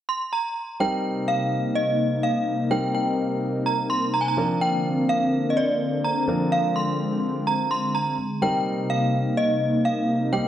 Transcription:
0.09 C6
0.33 A#5
0.80 C3 G3 A#3 C4 D#4 A#4 G5
1.28 F5
1.75 D#5
2.23 F5
2.70 G3 C4 D#4 A#4 G5
2.95 G5
3.66 A#5
3.90 C6
4.14 A#5
4.21 G#5
4.28 A#5
4.37 D3 F3 A#3 C4 D4 A#4
4.61 G5
5.09 F5
5.50 D#5
5.57 D5
6.04 A#5
6.28 F3 G#3 C4 D4 A#4
6.52 F5
6.76 C6
7.47 A#5
7.71 C6
7.95 A#5
8.42 C3 G3 A#3 C4 D#4 A#4 G5
8.90 F5
9.37 D#5
9.85 F5
10.32 G3 C4 D#4 G4 G5

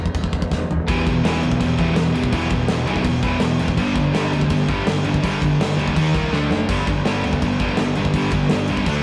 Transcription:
0.06 kick
0.15 E1, kick, china
0.24 kick
0.33 E1, kick
0.42 kick
0.51 E1, kick, snare
0.71 E1, floor tom
0.87 E1 E2 B2 E3 B3 E4 G4, kick, crash
1.06 E1 E2 B2, kick, crash
1.23 E1 E2 B2 E3, snare, crash
1.43 B1 E2 B2, crash
1.52 kick
1.61 E1 E2 B2, kick, crash
1.79 E1 E2 B2 E3, kick, crash
1.96 E1 E2 B2, snare, crash
2.14 E1 E2 B2 E3 B3 E4 G4, crash
2.24 kick
2.31 E1 E2 B2 E3 B3 E4 G4, kick, crash
2.50 E1 E2 B2, kick, crash
2.68 E1 E2 B2, snare, crash
2.87 B1 E2 B2 E3, crash
2.96 kick
3.04 E1 E2 B2, kick, crash
3.23 E1 E2 B2 E3, kick, crash
3.40 E1 E2 B2, snare, crash
3.59 E1 E2 B2 E3 B3 E4 G4, crash
3.68 kick
3.76 G1 G2 D3 G3 B3 D4 G4, kick, crash
3.95 G1 G2 D3, kick, crash
4.14 G1 G2 D3 G3, snare, crash
4.32 D2 G2 D3, crash
4.41 kick
4.50 G1 G2 D3, kick, crash
4.68 G1 G2 D3 G3, kick, crash
4.86 G1 G2 D3, snare, crash
5.04 G1 G2 D3 G3 B3 D4 G4, crash
5.14 kick
5.22 G1 G2 D3 G3 B3 D4 G4, kick, crash
5.42 G1 G2 D3, kick, crash
5.60 G1 G2 D3, snare, crash
5.77 D2 G2 D3 G3, crash
5.88 kick
5.95 D#2 D#3 A#3 D#4 A#4, kick, crash
6.14 C2 D#3 A#3 D#4, kick, crash
6.31 D2 D3 A3 D4 A4, snare
6.50 F#1 D3 A3, snare
6.67 G1 G2 D3 G3 B3 D4 G4, kick, splash, crash
6.87 G1 G2 D3, kick, crash
7.05 G1 G2 D3 G3, snare, crash
7.23 D2 G2 D3, crash
7.33 kick
7.42 G1 G2 D3, kick, crash
7.60 G1 G2 D3 G3, kick, crash
7.77 G1 G2 D3, snare, crash
7.95 G1 G2 D3 G3 B3 D4 G4, crash
8.05 kick
8.13 G1 G2 D3 G3 B3 D4 G4, kick, crash
8.31 G1 G2 D3, kick, crash
8.49 G1 G2 D3, snare, crash
8.68 C2 G2 D3 G3, crash
8.77 kick
8.85 D2 D3 A3 D4 A4, kick, crash

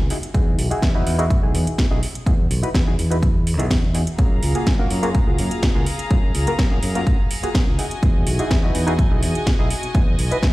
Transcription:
0.10 D#4 E4 F#4 G#4, open hi-hat
0.23 closed hi-hat
0.34 E2 D#4 E4 F#4 G#4, kick, closed hi-hat
0.58 B1, open hi-hat
0.70 D#4 E4 F#4 G#4, muted fingered electric bass stroke, closed hi-hat
0.82 E2, kick, snare, closed hi-hat
0.94 D#4 E4 F#4 B4
1.07 E2, open hi-hat
1.19 D#4 E4 F#4 G#4, closed hi-hat
1.30 kick, closed hi-hat
1.42 B1 D#4 E4 F#4 G#4
1.54 E2, open hi-hat
1.67 closed hi-hat
1.78 kick, snare, closed hi-hat
1.91 B1 D#4 E4 F#4 G#4
2.03 open hi-hat
2.15 closed hi-hat
2.26 E2 D#4 E4 F#4 G#4, kick, closed hi-hat
2.51 B1, open hi-hat
2.63 D#4 E4 F#4 B4, muted fingered electric bass stroke, closed hi-hat
2.75 E2, kick, snare, closed hi-hat
2.87 D#4 E4 F#4 G#4
2.99 E2, open hi-hat
3.11 D#4 E4 F#4 B4, closed hi-hat
3.23 kick, closed hi-hat
3.47 open hi-hat
3.59 B1 D#4 E4 F#4 G#4, closed hi-hat
3.71 E2, kick, snare, open hi-hat
3.94 D#4 E4 F#4 G#4, open hi-hat
4.07 closed hi-hat
4.18 F#2 A#3 F4 F#4 G#4 F5 A#5, kick, closed hi-hat
4.43 C#2, open hi-hat
4.55 A#3 F4 F#4 G#4, closed hi-hat
4.67 F#2, kick, snare, closed hi-hat
4.79 A#3 F4 F#4 A#4
4.91 F#2, open hi-hat
5.03 A#3 F4 F#4 G#4, closed hi-hat
5.15 kick, closed hi-hat
5.27 C#2 A#3 F4 F#4 G#4
5.38 F#2, open hi-hat
5.51 closed hi-hat
5.63 kick, snare, closed hi-hat
5.75 C#2 A#3 F4 F#4 G#4
5.86 open hi-hat
5.99 closed hi-hat
6.11 F#2 A#3 F4 F#4 G#4, kick, closed hi-hat
6.35 C#2, open hi-hat
6.47 A#3 F4 F#4 A#4, muted fingered electric bass stroke, closed hi-hat
6.59 F#2, kick, snare, closed hi-hat
6.71 A#3 F4 F#4 G#4
6.83 F#2, open hi-hat
6.95 A#3 F4 F#4 A#4, closed hi-hat
7.07 kick, closed hi-hat
7.31 open hi-hat
7.43 A#3 F4 F#4 G#4, muted fingered electric bass stroke, closed hi-hat
7.55 F#2, kick, snare, closed hi-hat
7.67 C#2
7.78 D#4 E4 F#4 G#4 D#5 G#5, open hi-hat
7.91 closed hi-hat
8.03 E2 D#4 E4 F#4 G#4, kick, closed hi-hat
8.27 B1, open hi-hat
8.39 D#4 E4 F#4 G#4, muted fingered electric bass stroke, closed hi-hat
8.51 E2, kick, snare, closed hi-hat
8.63 D#4 E4 F#4 B4
8.75 E2, open hi-hat
8.87 D#4 E4 F#4 G#4, closed hi-hat
8.99 kick, closed hi-hat
9.11 B1 D#4 E4 F#4 G#4
9.23 E2, open hi-hat
9.35 closed hi-hat
9.47 kick, snare, closed hi-hat
9.59 B1 D#4 E4 F#4 G#4
9.70 open hi-hat
9.83 closed hi-hat
9.95 E2 D#4 E4 F#4 G#4, kick, closed hi-hat
10.19 B1, open hi-hat
10.31 D#4 E4 F#4 B4, muted fingered electric bass stroke, closed hi-hat
10.43 E2, kick, snare, closed hi-hat

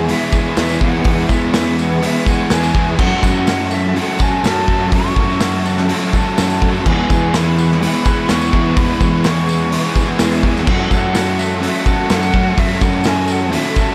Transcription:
Already playing: E2 E3 G#3 B3 C#4 E4 G#4 B4 E5 G#5 C#6
0.08 E3 G#3 B3 E4 G#4 E5, open hi-hat
0.32 B3 E4 G#4, kick, tambourine
0.56 E2 G#3 B3 C#4 E4 E5, snare, open hi-hat, tambourine
0.61 G#4
0.69 tambourine
0.81 E2 B3 E4 G#4 F#5, kick, tambourine
0.85 B3
1.04 E2 E3 G#3 B3 E4, kick, open hi-hat
1.08 G#4
1.28 E2 B3 G#4 E5, kick, tambourine
1.32 B3 E4
1.52 G#3 B3 C#4 E4 E5, snare, open hi-hat, tambourine
1.57 G#4
1.68 tambourine
1.76 G#4 F#5, tambourine
2.01 E3 G#3 B3 E4 G#4, open hi-hat
2.05 E5
2.25 E4 G#4 F#5, kick, tambourine
2.30 B3
2.50 E2 G#3 B3 C#4 E4 G#4 G#5, snare, open hi-hat, tambourine
2.63 tambourine
2.74 E2 B3 E4 G#4, kick, tambourine
2.97 F#2 E3 F#3 C#4 F#4 A4 F#5 C#6, kick, crash
3.02 A4
3.22 F#2 A3 F#4 A4, kick, tambourine
3.27 C#4
3.37 F#5
3.46 F#3 C#4 F#4 A4, snare, open hi-hat, tambourine
3.59 tambourine
3.71 A4 E5, tambourine
3.94 F#3 A3 C#4 F#4 A4 F#5, open hi-hat
4.18 C#4 F#4 A4 G#5, kick, tambourine
4.43 F#2 F#3 C#4 F#4 A4 A5, snare, open hi-hat, tambourine
4.66 F#2 A3 A4, kick, tambourine
4.70 C#4 F#4
4.91 F#2 E3 F#3 C#4 F#4 F#5 C#6, kick, open hi-hat, tambourine
4.96 A4
5.16 F#2 A3 F#4 A4, kick
5.20 C#4
5.30 tambourine
5.40 F#3 C#4 F#4 A4, snare, open hi-hat, tambourine
5.65 A4, tambourine
5.77 snare, tambourine
5.89 F#3 A3 C#4 F#4 A4, open hi-hat
6.02 tambourine
6.13 C#4 F#4 A4, kick, tambourine
6.37 F#2 F#3 C#4 F#4 A5, snare, open hi-hat, tambourine
6.42 A4
6.50 tambourine
6.61 F#2 A3 C#4 F#4 A4, kick
6.74 tambourine
6.85 E2 E3 G#3 B3 E4 B4 G#5, kick, crash
6.89 G#4
7.09 E2 B3 E4 G#4, kick, tambourine
7.13 B3
7.32 G#3 B3 C#4 B5, snare, open hi-hat, tambourine
7.36 E4 G#4
7.45 tambourine
7.57 G#4, tambourine
7.71 snare
7.80 E3 G#3 B3 E4 G#4 B5, open hi-hat
8.05 E4 G#4, kick, tambourine
8.09 B3
8.28 E2 G#3 B3 C#4 E4 G#4 C#6, snare, open hi-hat, tambourine
8.41 tambourine
8.52 E2 B3 E4 G#4, kick, tambourine
8.56 B3
8.76 E2 E3 G#3 B3 B5, kick, open hi-hat
8.80 E4 G#4
9.00 E2 B3 E4 G#4, kick, tambourine
9.04 B3
9.23 G#3 B3 C#4 E4 G#4 C#6, snare, open hi-hat, tambourine
9.37 tambourine
9.47 G#4, tambourine
9.71 E3 G#3 B3 E4 G#4, open hi-hat
9.94 E4 G#4, kick, tambourine
9.98 B3
10.18 E2 G#3 B3 C#4 E4 G#4, snare, open hi-hat, tambourine
10.32 tambourine
10.43 E2 B3 E4 G#4, kick, tambourine
10.56 snare
10.66 F#2 E3 F#3 C#4 F#4 A4 E5 F#5, kick, crash
10.89 F#2 A3 F#4 A4 F#5, kick, tambourine
10.93 C#4
11.13 F#3 C#4 F#4, snare, open hi-hat, tambourine
11.17 A4
11.27 tambourine
11.38 A4 E5, tambourine
11.60 F#3 A3 C#4 F#4 A4, open hi-hat
11.65 E5
11.85 C#4 F#4 A4 F#5, kick, tambourine
12.08 F#2 F#3 C#4 F#4 A4 F#5, snare, open hi-hat, tambourine
12.12 C#4
12.23 tambourine
12.33 F#2 A3 C#4 F#4 A4, kick, tambourine
12.56 F#2 E3 F#3 C#4 F#4 A4 E5 G#5, kick, open hi-hat, tambourine
12.80 F#2 A3 C#4 F#4 A4 F#5, kick, tambourine
12.93 tambourine
13.04 F#3 C#4 F#4 A4 G#5, snare, open hi-hat, tambourine
13.28 A4 F#5, tambourine
13.40 tambourine
13.51 F#3 A3 C#4 F#4 A4 E5, open hi-hat, tambourine
13.65 tambourine
13.76 F#4 A4, kick, tambourine
13.80 C#4
13.89 tambourine

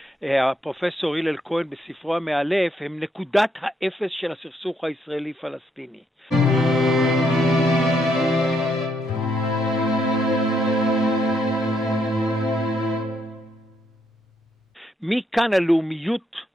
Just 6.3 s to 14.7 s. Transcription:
Already playing: A#2 F3 A#3 D4 A#4 C5 D5
6.32 C3
6.37 D4
6.41 E4
6.46 G4 D5
6.50 C3 E3 C4 E5
7.30 B3
8.15 E3 C4
9.07 A2 A3 C4 E4 C5
9.15 A3
9.22 C4
9.30 E4
9.36 B5
9.43 E5

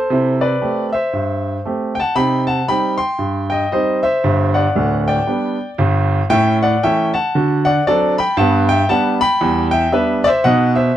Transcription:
Already playing: A4 C5
0.10 C3 E4
0.41 B4 D5
0.62 A3 C4 G4
0.93 C5 E5
1.13 G2
1.65 A3 C4 G4
1.95 G5
2.00 F#5 A5
2.16 C3 D#4 G5 B5
2.47 F#5 A5
2.68 G3 C4 D#4 G5 B5
2.98 G5 C6
3.19 G2
3.50 D#5 G5
3.72 G3 C4 D#4 C5 D#5
4.03 C5 E5
4.24 G1 G2
4.54 D5 F#5
4.76 D1 D2
5.08 D5 G5
5.27 G3 B3 D4
5.78 G1 G2
6.30 A2 C#4 E5 G5
6.63 D5 F#5
6.83 E3 A3 C#4 E5 G5
7.14 F#5 A5
7.35 D3 F#4
7.65 D5 F#5
7.87 F#3 C4 D4 A4 D5
8.18 G5 B5
8.37 G2 B3 F#5 A5
8.69 E5 G5
8.89 G3 B3 D4 F#5 A5
9.21 G5 B5
9.41 E2 G3
9.71 E5 G5
9.92 G3 B3 D4 B4 E5
10.24 C5 D5 E5
10.44 B2 D#4 D#5 F#5
10.75 C5 E5

